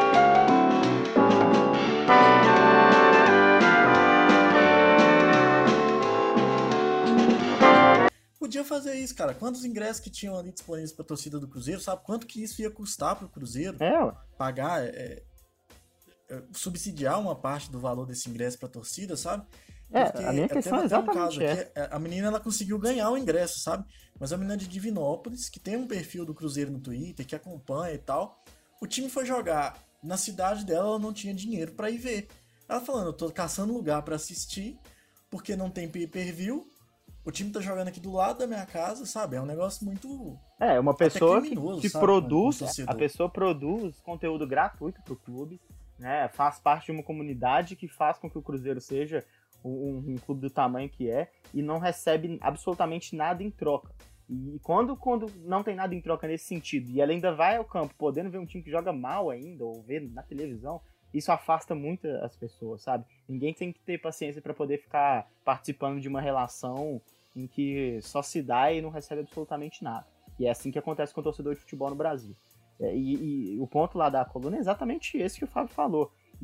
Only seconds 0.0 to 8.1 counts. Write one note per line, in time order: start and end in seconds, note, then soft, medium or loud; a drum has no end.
0.00 0.12 E2 loud
0.00 0.45 E3 medium
0.00 1.83 A3 medium
0.00 0.46 C#4 medium
0.00 0.46 G4 medium
0.00 0.12 G5 medium
0.00 ride medium
0.13 0.46 C#2 loud
0.13 0.35 F5 medium
0.13 hi-hat pedal medium
0.13 ride medium
0.35 0.79 F#5 medium
0.35 ride soft
0.47 0.81 D2 medium
0.47 1.00 D3 medium
0.47 1.01 F#3 medium
0.47 1.01 C4 soft
0.47 1.00 C4 medium
0.47 1.02 E4 medium
0.47 1.00 F#4 medium
0.47 ride medium
0.69 snare soft
0.81 1.02 B1 loud
0.81 hi-hat pedal medium
0.81 ride medium
1.02 muted upright bass stroke soft
1.02 ride medium
1.16 1.50 A1 loud
1.16 1.86 E3 medium
1.16 1.82 G3 medium
1.16 1.83 B3 soft
1.16 1.83 C#4 medium
1.16 1.86 C#4 medium
1.16 1.86 G4 medium
1.29 snare medium
1.41 floor tom loud
1.51 1.85 C#2 loud
1.51 snare medium
1.51 hi-hat pedal medium
1.74 kick medium
1.74 crash medium
1.86 2.20 D2 medium
1.86 3.23 D3 medium
1.86 3.24 A3 medium
1.86 3.23 D4 medium
1.86 3.23 F#4 medium
2.06 2.40 C3 loud
2.06 2.39 F#3 loud
2.06 2.40 B3 loud
2.06 2.41 A4 medium
2.06 2.41 D5 loud
2.06 2.41 F#5 medium
2.06 2.41 B5 loud
2.06 kick loud
2.06 crash loud
2.21 2.54 B1 loud
2.21 hi-hat pedal medium
2.41 3.24 C3 loud
2.41 3.24 F#3 loud
2.41 3.24 A3 loud
2.41 3.26 F#4 medium
2.41 3.26 C5 medium
2.41 3.26 A5 loud
2.41 snare medium
2.41 ride medium
2.45 3.26 D5 loud
2.56 2.89 C2 medium
2.56 ride medium
2.89 3.23 D2 loud
2.89 snare medium
2.89 hi-hat pedal medium
2.89 ride medium
3.12 snare medium
3.12 ride medium
3.24 3.58 G2 medium
3.24 4.62 D3 medium
3.24 4.61 G3 medium
3.24 4.61 B3 medium
3.24 3.59 B3 medium
3.24 3.59 D4 medium
3.24 4.61 F4 medium
3.24 3.60 G4 loud
3.24 3.61 G5 loud
3.24 ride medium
3.28 3.61 F4 medium
3.28 3.60 B4 medium
3.28 3.61 D5 medium
3.59 3.70 E2 loud
3.59 3.81 B3 medium
3.59 3.81 D4 medium
3.59 3.82 D4 medium
3.59 3.81 F4 medium
3.59 3.82 G4 medium
3.59 3.82 B4 medium
3.59 3.82 F5 loud
3.59 snare medium
3.59 hi-hat pedal medium
3.59 ride medium
3.70 3.81 D2 medium
3.82 3.93 B1 medium
3.82 4.50 F3 medium
3.82 4.50 B3 medium
3.82 4.51 B3 medium
3.82 4.50 D4 medium
3.82 4.51 F4 medium
3.82 4.51 G4 medium
3.82 4.51 D5 loud
3.93 4.14 F2 medium
3.93 ride medium
4.15 muted upright bass stroke soft
4.28 4.62 G2 loud
4.28 snare medium
4.28 hi-hat pedal medium
4.28 ride medium
4.50 5.84 F#3 medium
4.50 5.84 A3 medium
4.50 5.86 C4 medium
4.50 5.84 D4 medium
4.50 5.86 F#4 medium
4.50 5.86 D5 loud
4.50 kick loud
4.50 crash medium
4.54 5.86 A4 medium
4.63 4.96 F#2 loud
4.63 6.00 D3 medium
4.63 7.37 A3 medium
4.63 7.36 C4 medium
4.63 6.00 F#4 medium
4.97 5.30 E2 loud
4.97 snare medium
4.97 hi-hat pedal medium
4.97 ride medium
5.20 ride medium
5.31 5.65 C2 loud
5.31 ride medium
5.65 5.99 D2 loud
5.65 snare medium
5.65 hi-hat pedal medium
5.65 ride medium
5.88 ride medium
6.00 6.21 A1 medium
6.00 6.69 E3 medium
6.00 6.69 G4 medium
6.00 ride medium
6.22 muted upright bass stroke soft
6.35 6.68 C2 loud
6.35 snare medium
6.35 hi-hat pedal medium
6.35 ride medium
6.58 ride medium
6.69 7.03 D2 medium
6.69 8.09 D3 medium
6.69 7.38 F#4 medium
6.69 ride medium
7.04 7.37 F#1 medium
7.04 hi-hat pedal medium
7.17 snare medium
7.28 snare medium
7.38 7.59 G1 medium
7.38 8.09 G3 medium
7.38 8.09 D4 medium
7.38 8.09 F4 medium
7.38 kick medium
7.38 crash loud
7.60 7.92 D3 loud
7.60 7.93 F3 loud
7.60 7.92 C4 loud
7.60 7.93 G4 loud
7.60 7.94 D5 medium
7.60 7.94 F5 medium
7.60 7.94 C6 loud
7.60 muted upright bass stroke soft
7.60 snare medium
7.60 ride medium
7.72 8.06 A1 loud
7.72 hi-hat pedal medium
7.95 8.09 D3 loud
7.95 8.09 F3 loud
7.95 8.09 B3 loud
7.95 8.09 G4 loud
7.95 8.09 D5 loud
7.95 8.09 F5 medium
7.95 8.09 B5 loud
7.95 ride medium